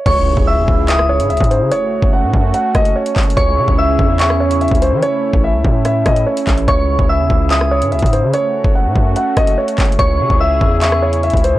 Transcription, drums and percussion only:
0.06 kick, closed hi-hat, crash
0.37 kick
0.68 kick
0.88 clap, closed hi-hat
0.99 cross-stick
1.20 closed hi-hat
1.30 closed hi-hat
1.37 kick, closed hi-hat
1.44 closed hi-hat
1.51 closed hi-hat
1.72 closed hi-hat
2.02 kick
2.33 kick
2.54 closed hi-hat
2.75 kick, cross-stick, closed hi-hat
2.85 closed hi-hat
3.06 closed hi-hat
3.16 kick, clap, closed hi-hat, open hi-hat
3.23 closed hi-hat
3.30 closed hi-hat
3.37 kick, closed hi-hat
3.68 kick
3.99 kick
4.19 clap, closed hi-hat
4.30 cross-stick
4.51 closed hi-hat
4.61 closed hi-hat
4.68 kick, closed hi-hat
4.75 closed hi-hat
4.82 closed hi-hat
5.02 closed hi-hat
5.33 kick
5.65 kick
5.85 cross-stick, closed hi-hat
6.06 kick, cross-stick, closed hi-hat
6.16 closed hi-hat
6.37 closed hi-hat
6.47 kick, clap, closed hi-hat
6.58 closed hi-hat
6.68 kick, closed hi-hat
6.99 kick
7.30 kick
7.50 clap, closed hi-hat
7.61 cross-stick
7.82 closed hi-hat
7.92 closed hi-hat
7.99 kick, closed hi-hat
8.06 closed hi-hat
8.13 closed hi-hat
8.34 closed hi-hat
8.64 kick
8.96 kick
9.16 closed hi-hat
9.37 kick, cross-stick, closed hi-hat
9.47 closed hi-hat
9.68 closed hi-hat
9.78 kick, clap, closed hi-hat, open hi-hat
9.85 closed hi-hat
9.92 closed hi-hat
9.99 kick, closed hi-hat
10.30 kick
10.61 kick
10.81 clap, closed hi-hat
10.92 cross-stick
11.13 closed hi-hat
11.23 closed hi-hat
11.30 kick, closed hi-hat
11.37 closed hi-hat
11.44 closed hi-hat

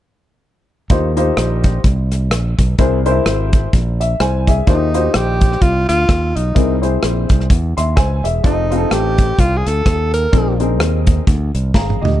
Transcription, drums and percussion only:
0.90 kick, closed hi-hat
1.17 closed hi-hat
1.37 cross-stick, closed hi-hat
1.64 kick, closed hi-hat
1.84 kick, closed hi-hat
2.12 cross-stick, closed hi-hat
2.31 cross-stick, closed hi-hat
2.59 kick, closed hi-hat
2.78 kick, closed hi-hat
3.06 closed hi-hat
3.26 cross-stick, closed hi-hat
3.53 kick, closed hi-hat
3.73 kick, closed hi-hat
4.01 closed hi-hat
4.20 cross-stick, closed hi-hat
4.47 kick, closed hi-hat
4.67 kick, closed hi-hat
4.94 closed hi-hat
5.14 cross-stick, closed hi-hat
5.41 kick, closed hi-hat
5.52 cross-stick
5.62 kick, closed hi-hat
5.89 cross-stick, closed hi-hat
6.09 kick, cross-stick, closed hi-hat
6.37 closed hi-hat
6.56 kick, closed hi-hat
6.83 closed hi-hat
7.03 cross-stick, closed hi-hat
7.29 kick, closed hi-hat
7.40 cross-stick
7.50 kick, closed hi-hat
7.78 cross-stick, closed hi-hat
7.97 kick, cross-stick, closed hi-hat
8.25 closed hi-hat
8.44 kick, closed hi-hat
8.72 closed hi-hat
8.91 cross-stick, closed hi-hat
9.18 kick, closed hi-hat
9.39 kick, closed hi-hat
9.66 cross-stick, closed hi-hat
9.86 kick, cross-stick, closed hi-hat
10.14 closed hi-hat
10.33 kick, closed hi-hat
10.60 closed hi-hat
10.80 cross-stick, closed hi-hat
11.07 kick, closed hi-hat
11.27 kick, closed hi-hat
11.55 closed hi-hat
11.74 kick, snare
11.90 mid tom
12.05 floor tom

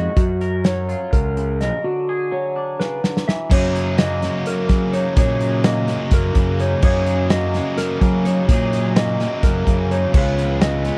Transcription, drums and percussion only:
0.17 kick, closed hi-hat
0.41 closed hi-hat
0.64 snare, closed hi-hat
0.89 closed hi-hat
1.13 kick, closed hi-hat
1.37 closed hi-hat
1.61 snare, closed hi-hat
2.80 snare
3.04 snare
3.17 snare
3.29 snare
3.51 kick, crash
3.75 closed hi-hat
3.98 snare, closed hi-hat
4.22 snare, closed hi-hat
4.46 closed hi-hat
4.69 kick, snare, closed hi-hat
4.93 closed hi-hat
5.16 kick, closed hi-hat
5.40 closed hi-hat
5.64 snare, closed hi-hat
5.88 snare, closed hi-hat
6.11 kick, snare, closed hi-hat
6.35 kick, closed hi-hat
6.59 closed hi-hat
6.82 kick, crash
7.06 closed hi-hat
7.30 snare, closed hi-hat
7.54 snare, closed hi-hat
7.78 snare, closed hi-hat
8.01 kick, closed hi-hat
8.25 closed hi-hat
8.49 kick, closed hi-hat
8.73 closed hi-hat
8.96 snare, closed hi-hat
9.20 snare, closed hi-hat
9.43 kick, snare, closed hi-hat
9.67 kick, closed hi-hat
9.91 closed hi-hat
10.14 kick, crash
10.38 closed hi-hat
10.61 snare, closed hi-hat
10.85 closed hi-hat

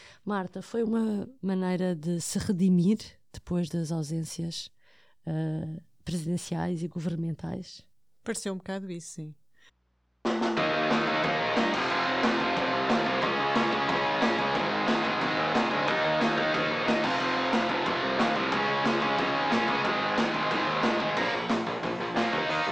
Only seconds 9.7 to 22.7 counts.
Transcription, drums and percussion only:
10.25 snare
10.41 snare
10.57 kick, crash
10.91 snare, crash
11.07 kick
11.23 kick, crash
11.56 snare, crash
11.73 kick, crash
11.90 crash
12.23 snare, crash
12.40 kick
12.56 kick, crash
12.90 snare, crash
13.06 kick
13.22 kick, crash
13.55 snare, crash
13.72 kick
13.89 kick, crash
14.22 snare, crash
14.39 kick
14.55 kick, crash
14.88 snare, crash
15.05 kick
15.21 kick, crash
15.55 snare, crash
15.71 kick
15.88 kick, crash
16.21 snare, crash
16.38 kick
16.54 kick, crash
16.88 snare, crash
17.04 kick, crash
17.20 crash
17.53 snare, crash
17.70 kick
17.86 kick, crash
18.19 snare, crash
18.36 kick
18.52 kick, crash
18.85 snare, crash
19.02 kick
19.18 kick, crash
19.52 snare, crash
19.68 kick
19.85 kick, crash
20.18 snare, crash
20.34 kick
20.51 kick, crash
20.83 snare, crash
21.00 kick
21.16 kick, crash
21.49 snare, open hi-hat
21.67 kick
21.83 kick, open hi-hat
22.17 snare, open hi-hat
22.33 kick
22.50 open hi-hat

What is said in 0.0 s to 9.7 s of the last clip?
Marta, foi uma maneira de se redimir depois das ausências uh, presidenciais e governamentais? Pareceu um bocado isso, sim.